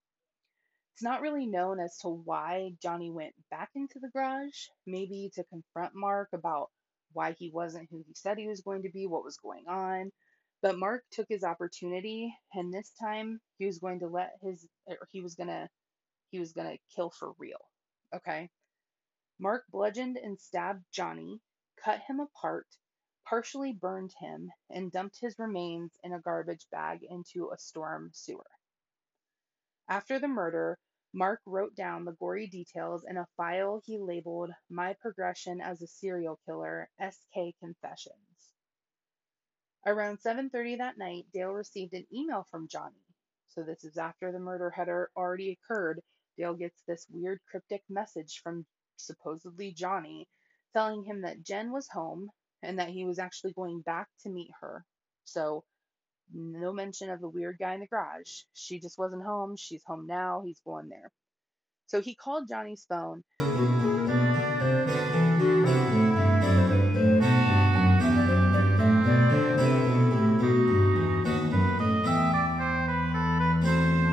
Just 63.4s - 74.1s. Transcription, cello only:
Already playing: C#3
63.56 B2
63.82 A#2
64.08 B2
64.36 D3
64.61 C3
64.87 D3
65.14 E3
65.39 D3
65.65 C3
65.91 A2
66.17 G2
66.44 F#2
66.70 G2
66.95 A2
67.22 B2
67.48 G2
67.74 F#2
68.00 E2
68.26 F#2
68.53 G2
68.80 A2
69.06 B2
69.32 D3
69.59 C3
69.86 B2
70.14 A2
70.42 B2
70.69 G2
70.97 E2
71.25 D#2
71.53 F#2
71.80 A2
72.08 E2

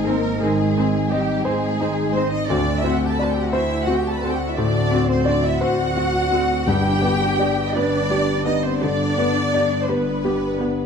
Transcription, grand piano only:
Already playing: G#2 C4 D#4 C5 D#5
0.07 C4
0.42 D#3
0.78 C4
1.12 D#5
1.45 C5
1.80 D#4
2.14 C4
2.50 D2
2.85 C4
3.19 D5
3.53 C5
3.87 F#4
4.23 C4
4.58 A2
4.91 C4
5.25 D5
5.61 C5
5.97 F#4
6.32 C4
6.67 G2
7.02 B3
7.39 D5
7.76 B4
8.11 G4
8.46 B3
8.84 D3
9.18 B3
9.54 D5
9.89 B4
10.25 G4
10.61 B3

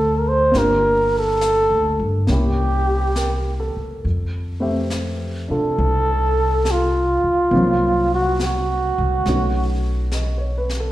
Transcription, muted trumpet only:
Already playing: A4
0.19 A#4
0.28 C5
0.58 A#4
1.19 A4
2.33 G4
5.53 A4
6.71 F4
8.14 F#4
8.45 F#4

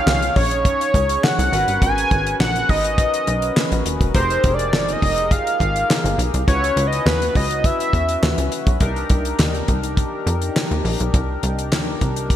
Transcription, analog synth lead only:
0.07 F5
0.36 C#5
1.24 F#5
1.82 G#5
2.40 F#5
2.69 D#5
4.15 C5
4.54 D5
4.93 D#5
5.31 F5
6.48 C#5
6.87 D#5
7.07 B4
7.36 D#5
7.65 E5

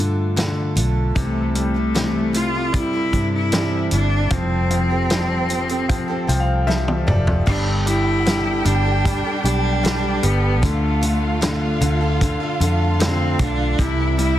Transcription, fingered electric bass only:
Already playing: G2
0.76 B1
1.16 C2
3.13 G2
3.92 G1
4.31 F1
6.28 C2
7.07 F1
7.47 G1
8.65 G1
9.44 B1
10.23 G1
10.63 D2
11.81 D2
12.60 F2
13.39 B1
13.79 C2

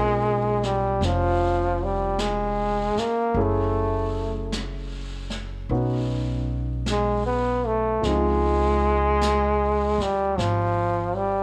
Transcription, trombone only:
Already playing: G#3
0.64 G3
1.05 F3
1.84 G3
2.20 G#3
2.98 A#3
3.42 A3
6.90 G#3
7.26 B3
7.66 A3
8.05 G#3
10.02 G3
10.38 F3
11.15 G3

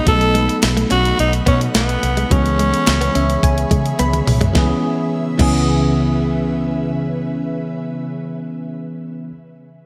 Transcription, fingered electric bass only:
0.07 B1
0.63 B1
0.91 B1
1.19 B1
1.47 B2
1.75 B1
2.03 C2
2.31 C#2
2.87 C#2
3.16 C#2
3.43 C#2
3.71 C#3
4.00 C#2
4.28 C2
4.55 C#2
5.39 C#2

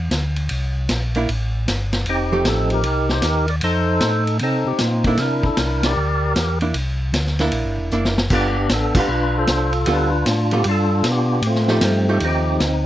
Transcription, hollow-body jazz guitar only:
1.16 A#3 D4 E4
2.32 F3 A3 D#4 G4
5.07 A#3 D4 E4
6.62 A#3 D4 E4
7.40 A#3 D4 E4
7.92 A#3 D4 E4
8.32 G3 B3 F4 A4
8.96 G3 B3 F4 A4
9.87 G3 B3 F4 A4
10.53 G3 B3 F4 A4
11.69 F3 A3 D#4 G4
12.09 F3 A3 D#4 G4

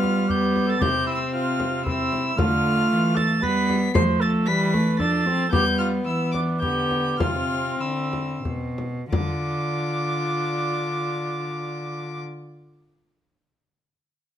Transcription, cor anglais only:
Already playing: F4
0.28 G4
0.67 A4
0.80 G4
1.07 E4
1.33 F4
1.85 E4
2.37 F4
3.16 A4
3.42 B4
3.95 C5
4.21 A4
4.48 B4
5.00 A4
5.52 G4
5.79 F4
6.06 E4
6.34 D4
6.61 G4
7.20 F4
7.80 E4
9.13 D4

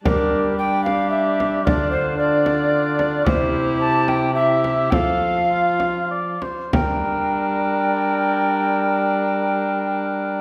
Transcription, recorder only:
0.05 A#4
0.58 G5
0.84 F5
1.10 E5
1.65 D5
1.91 C5
2.18 D5
3.26 C5
3.80 A5
4.09 G5
4.34 E5
4.90 F5 G5
6.73 G5

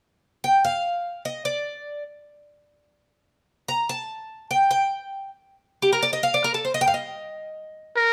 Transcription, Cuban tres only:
0.44 G5
0.65 F5
1.25 D#5
1.45 D5
3.68 A#5
3.89 A5
4.51 G5
4.71 G5
5.82 G4
5.93 A#4
6.03 D5
6.13 D#5
6.23 F5
6.34 D5
6.44 A#4
6.54 A4
6.65 C5
6.74 D#5
6.81 G5
6.87 F5
6.94 D#5

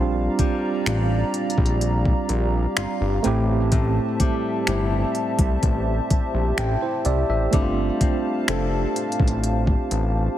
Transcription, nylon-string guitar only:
0.39 G3
0.87 G3 D4 F4
2.77 F4
3.25 A2
3.72 A2
4.20 G3
4.68 G3 C4 E4
6.58 E4
7.53 G3
8.01 C4
8.48 C4 F4 A4

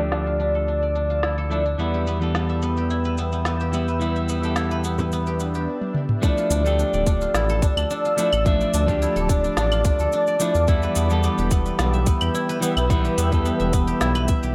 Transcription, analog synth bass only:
Already playing: D2
1.78 E2
6.50 D2
6.94 D1
7.34 A1
7.77 D2
8.33 A1
8.74 D2
9.16 D1
9.57 A1
9.99 D2
10.55 E2
10.96 E2
11.38 E1
11.79 B1
12.22 E2
12.77 B1
13.18 E2
13.60 E1
14.01 B1
14.44 B1

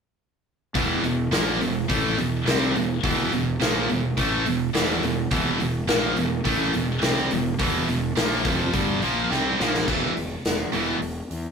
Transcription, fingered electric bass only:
0.75 E1
1.04 E1
1.33 A#1
1.61 E1
1.90 A1
2.18 E1
2.47 C2
2.75 E1
3.04 E1
3.32 E1
3.60 A#1
3.89 E1
4.17 A1
4.45 E1
4.74 E1
5.02 E1
5.31 E1
5.61 E1
5.89 A#1
6.18 E1
6.46 A1
6.74 E1
7.03 C2
7.31 E1
7.60 E1
7.87 E1
8.16 A#1
8.45 F1
8.74 G1
9.03 A#1
9.30 C2
9.59 A#1
9.88 E1
10.16 E1
10.45 E1
10.73 E1
11.02 E1
11.31 E2

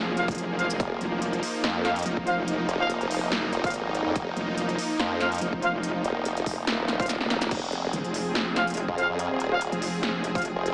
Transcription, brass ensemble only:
0.17 F4 C5 F5
0.59 F4 C5 F5
1.85 F4 C5 F5
2.27 F4 C5 F5
2.80 F4 C5 F5
3.64 F4 C5 F5
5.20 F4 C5 F5
5.62 F4 C5 F5
7.00 F4 C5 F5
8.56 F4 C5 F5
8.98 F4 C5 F5
9.51 F4 C5 F5
10.35 F4 C5 F5

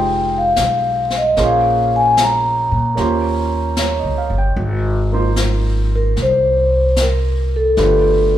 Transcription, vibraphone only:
Already playing: G5
0.38 F5
1.17 D#5
1.44 F5
1.96 G#5
5.95 A#4
6.22 C5
7.02 A#4
7.56 A4

